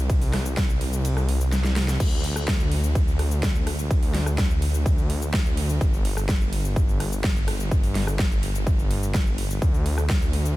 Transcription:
0.00 1.98 C2 medium
0.10 kick loud
0.10 ride medium
0.10 cabasa medium
0.21 open hi-hat medium
0.21 cabasa soft
0.33 cross-stick medium
0.33 snare medium
0.33 open hi-hat loud
0.46 cabasa medium
0.57 kick loud
0.57 snare loud
0.57 ride medium
0.57 cabasa medium
0.70 cabasa soft
0.81 open hi-hat loud
0.93 cabasa medium
1.05 ride medium
1.05 cabasa medium
1.17 cross-stick medium
1.17 cabasa soft
1.29 open hi-hat medium
1.41 cabasa medium
1.52 snare medium
1.52 ride medium
1.52 cabasa medium
1.64 snare medium
1.64 cabasa soft
1.76 snare medium
1.76 open hi-hat loud
1.88 snare medium
1.88 cabasa medium
2.00 5.79 D2 medium
2.00 kick loud
2.00 crash loud
2.00 ride medium
2.00 cabasa medium
2.12 cabasa soft
2.24 open hi-hat loud
2.36 cross-stick medium
2.36 cabasa medium
2.48 kick loud
2.48 snare loud
2.48 ride medium
2.48 cabasa medium
2.60 cabasa soft
2.72 open hi-hat loud
2.84 cabasa medium
2.95 kick loud
2.95 ride medium
2.95 cabasa medium
3.08 cabasa soft
3.19 cross-stick medium
3.19 open hi-hat loud
3.32 cabasa medium
3.43 kick loud
3.43 snare loud
3.43 ride medium
3.43 cabasa medium
3.55 cabasa soft
3.67 cross-stick medium
3.67 open hi-hat loud
3.79 cabasa medium
3.91 kick loud
3.91 ride medium
3.91 cabasa medium
4.03 open hi-hat medium
4.03 cabasa soft
4.14 snare medium
4.14 open hi-hat loud
4.26 cross-stick medium
4.26 cabasa medium
4.38 kick loud
4.38 snare loud
4.38 ride medium
4.38 cabasa medium
4.51 cabasa soft
4.62 open hi-hat loud
4.74 cabasa medium
4.86 kick loud
4.86 ride medium
4.86 cabasa medium
4.98 cabasa soft
5.10 open hi-hat loud
5.22 cabasa medium
5.33 kick loud
5.33 snare loud
5.33 ride medium
5.33 cabasa medium
5.46 cabasa soft
5.57 open hi-hat loud
5.70 cabasa medium
5.81 9.60 G1 medium
5.81 kick loud
5.81 ride medium
5.81 cabasa medium
5.94 cabasa soft
6.05 open hi-hat loud
6.17 cross-stick medium
6.17 cabasa medium
6.29 kick loud
6.29 snare loud
6.29 ride medium
6.29 cabasa medium
6.41 cabasa soft
6.53 open hi-hat loud
6.65 cabasa medium
6.76 kick loud
6.76 ride medium
6.76 cabasa medium
6.89 cabasa soft
7.00 cross-stick medium
7.00 open hi-hat loud
7.13 cabasa medium
7.24 kick loud
7.24 snare loud
7.24 ride medium
7.24 cabasa medium
7.36 cabasa soft
7.48 cross-stick medium
7.48 open hi-hat loud
7.60 cabasa medium
7.71 kick loud
7.71 ride medium
7.71 cabasa medium
7.83 open hi-hat medium
7.83 cabasa soft
7.95 snare medium
7.95 open hi-hat loud
8.07 cross-stick medium
8.07 cabasa medium
8.19 kick loud
8.19 snare loud
8.19 ride medium
8.19 cabasa medium
8.32 cabasa soft
8.43 open hi-hat loud
8.55 cabasa medium
8.67 kick loud
8.67 ride medium
8.67 cabasa medium
8.79 cabasa soft
8.91 open hi-hat loud
9.03 cabasa medium
9.14 kick loud
9.14 snare loud
9.14 ride medium
9.14 cabasa medium
9.27 cabasa soft
9.38 open hi-hat loud
9.51 cabasa medium
9.62 10.56 D2 medium
9.62 kick loud
9.62 ride medium
9.62 cabasa medium
9.74 cabasa soft
9.86 open hi-hat loud
9.98 cross-stick medium
9.98 cabasa medium
10.10 kick loud
10.10 snare loud
10.10 ride medium
10.10 cabasa medium
10.22 cabasa soft
10.33 open hi-hat loud
10.46 cabasa medium

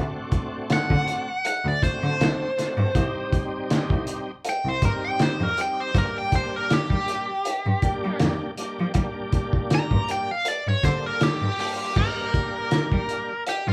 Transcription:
0.00 1.31 A3 medium
0.00 1.31 C4 medium
0.00 1.31 D4 medium
0.00 1.32 F#4 medium
0.32 kick medium
0.32 closed hi-hat medium
0.70 1.44 F#5 loud
0.70 snare loud
0.70 closed hi-hat medium
0.90 0.98 D3 medium
0.90 kick medium
1.08 closed hi-hat medium
1.45 1.65 F#5 medium
1.45 closed hi-hat medium
1.65 1.73 D2 medium
1.65 1.83 D5 medium
1.83 2.51 A3 medium
1.83 2.51 C4 medium
1.83 2.51 D4 medium
1.83 2.51 F#4 medium
1.83 4.04 C5 medium
1.83 kick medium
1.83 closed hi-hat medium
2.02 2.10 D3 medium
2.21 2.29 C2 medium
2.21 snare loud
2.21 closed hi-hat medium
2.58 2.92 A3 medium
2.58 2.92 C4 medium
2.58 2.92 D4 medium
2.58 2.92 F#4 medium
2.58 snare soft
2.58 closed hi-hat medium
2.77 2.85 G2 medium
2.95 3.03 C2 medium
2.95 4.31 G3 medium
2.95 4.31 C4 medium
2.95 4.31 D#4 medium
2.95 4.31 G4 medium
2.95 kick loud
2.95 closed hi-hat medium
3.32 kick medium
3.32 closed hi-hat medium
3.70 snare loud
3.70 closed hi-hat medium
3.90 3.98 C2 medium
3.90 kick medium
4.07 closed hi-hat medium
4.45 closed hi-hat medium
4.49 4.67 G5 medium
4.65 4.73 C2 medium
4.65 4.85 C5 medium
4.82 4.90 G2 medium
4.82 5.50 G3 medium
4.82 5.51 C4 medium
4.82 5.51 D#4 medium
4.82 5.51 G4 medium
4.82 5.04 A#4 medium
4.82 kick medium
4.82 closed hi-hat medium
5.04 5.21 G5 medium
5.19 5.43 C5 medium
5.19 snare loud
5.19 closed hi-hat medium
5.40 5.48 F2 medium
5.40 5.59 A#4 medium
5.57 5.92 G3 medium
5.57 5.92 C4 medium
5.57 5.92 D#4 medium
5.57 5.92 G4 medium
5.57 5.79 G5 medium
5.57 closed hi-hat medium
5.80 5.96 C5 medium
5.94 6.02 G2 medium
5.94 7.31 G3 medium
5.94 7.31 A#3 medium
5.94 7.31 D4 medium
5.94 7.31 G4 medium
5.94 kick loud
5.94 closed hi-hat medium
5.98 6.17 A#4 medium
6.18 6.34 G5 medium
6.32 6.54 C5 medium
6.32 kick medium
6.32 closed hi-hat medium
6.56 6.74 A#4 medium
6.70 8.18 G4 loud
6.70 snare loud
6.70 closed hi-hat medium
6.90 6.98 G3 medium
6.90 kick medium
7.08 closed hi-hat medium
7.45 closed hi-hat medium
7.66 7.74 G2 medium
7.82 8.51 G3 medium
7.82 8.51 A#3 medium
7.82 8.51 D4 medium
7.82 8.51 G4 loud
7.82 kick medium
7.82 closed hi-hat medium
8.04 8.12 G3 medium
8.20 8.29 F2 medium
8.20 snare loud
8.20 closed hi-hat medium
8.57 8.92 G3 medium
8.57 8.92 A#3 medium
8.57 8.92 D4 medium
8.57 8.93 G4 medium
8.57 closed hi-hat medium
8.79 8.87 F3 medium
8.94 9.03 G3 medium
8.94 10.32 G3 medium
8.94 10.32 A#3 medium
8.94 10.32 D4 medium
8.94 10.32 G4 medium
8.94 kick loud
8.94 closed hi-hat medium
9.32 kick medium
9.32 closed hi-hat medium
9.53 kick medium
9.70 snare loud
9.70 closed hi-hat medium
9.75 10.09 A#5 medium
9.91 9.99 G2 medium
9.91 kick medium
10.08 10.30 G5 medium
10.08 closed hi-hat medium
10.31 10.48 F5 medium
10.45 10.67 D5 medium
10.45 closed hi-hat medium
10.67 10.75 G2 medium
10.67 10.84 C#5 medium
10.83 10.91 D3 medium
10.83 11.52 G3 medium
10.83 11.52 A#3 medium
10.83 11.52 D4 medium
10.83 11.52 A4 medium
10.83 11.04 C5 medium
10.83 kick medium
10.83 closed hi-hat medium
11.06 11.23 A#4 medium
11.21 11.59 G4 medium
11.21 snare loud
11.21 closed hi-hat medium
11.41 11.49 G2 medium
11.59 11.93 G3 medium
11.59 11.93 A#3 medium
11.59 11.93 D4 medium
11.59 11.94 F4 medium
11.59 11.96 G4 medium
11.59 open hi-hat medium
11.96 12.04 G2 medium
11.96 13.33 G3 medium
11.96 13.33 A#3 medium
11.96 13.33 D4 medium
11.96 13.34 G4 medium
11.96 13.43 A#4 medium
11.96 kick loud
11.96 crash medium
12.34 kick medium
12.34 closed hi-hat medium
12.71 snare loud
12.71 closed hi-hat medium
12.92 13.00 G3 medium
12.92 kick medium
13.09 closed hi-hat medium
13.47 13.68 G4 medium
13.47 closed hi-hat medium
13.67 13.72 G2 medium
13.67 13.72 F4 medium

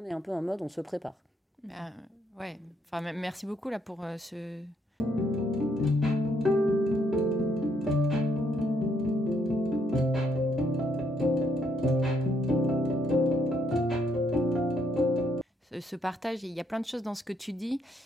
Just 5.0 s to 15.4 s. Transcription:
5.00 5.77 A#2 soft
5.00 5.84 A3 soft
5.00 5.38 A#3 soft
5.00 5.84 C4 soft
5.00 5.48 D5 medium
5.00 5.84 E5 medium
5.18 5.52 G3 soft
5.38 5.73 A#3 soft
5.60 5.82 D4 soft
5.80 7.81 D3 soft
6.02 6.38 A3 soft
6.25 6.47 A#3 soft
6.45 6.82 A3 soft
6.45 7.12 G4 medium
6.68 6.90 G3 soft
6.91 7.27 A3 soft
7.13 7.51 F3 soft
7.13 7.85 A4 medium
7.39 7.77 A3 soft
7.62 8.01 D4 soft
7.87 9.89 D3 soft
7.87 9.26 D5 medium
8.13 8.49 A3 soft
8.36 8.58 A#3 soft
8.58 8.95 A3 soft
8.81 9.04 G3 soft
9.05 9.40 A3 soft
9.26 9.62 F3 soft
9.50 9.85 A3 soft
9.72 9.93 D4 soft
9.93 10.54 C3 soft
9.93 10.26 E5 soft
10.14 10.48 D5 soft
10.36 10.69 C5 soft
10.58 11.16 E3 soft
10.58 11.16 C4 soft
10.58 11.16 D4 soft
10.58 10.91 D5 soft
10.79 11.12 E5 soft
10.99 11.32 D5 soft
11.20 11.79 E3 soft
11.20 11.80 C4 soft
11.20 11.80 D4 soft
11.20 11.53 C5 soft
11.41 11.75 D5 soft
11.62 11.96 E5 soft
11.83 12.45 C3 soft
11.83 12.17 D5 soft
12.03 12.37 C5 soft
12.26 12.59 G3 soft
12.48 13.06 E3 soft
12.48 13.06 C4 soft
12.48 13.06 D4 soft
12.48 12.80 D5 soft
12.69 13.01 E5 soft
12.90 13.22 D5 soft
13.10 13.67 E3 soft
13.10 13.67 C4 soft
13.10 13.68 D4 soft
13.10 13.43 C5 soft
13.31 13.63 D5 soft
13.51 13.71 E5 soft
13.71 14.32 A#2 soft
13.71 14.04 F5 soft
13.92 14.25 D5 soft
14.14 14.47 C5 soft
14.32 14.93 F3 soft
14.32 14.93 C4 soft
14.32 14.93 D4 soft
14.32 14.67 D5 soft
14.55 14.89 F5 soft
14.77 15.11 D5 soft
14.96 15.41 F3 soft
14.96 15.41 C4 soft
14.96 15.41 D4 soft
14.96 15.32 C5 soft
15.18 15.41 D5 soft

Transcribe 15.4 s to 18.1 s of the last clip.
ce partage. Il y a plein de choses dans ce que tu dis.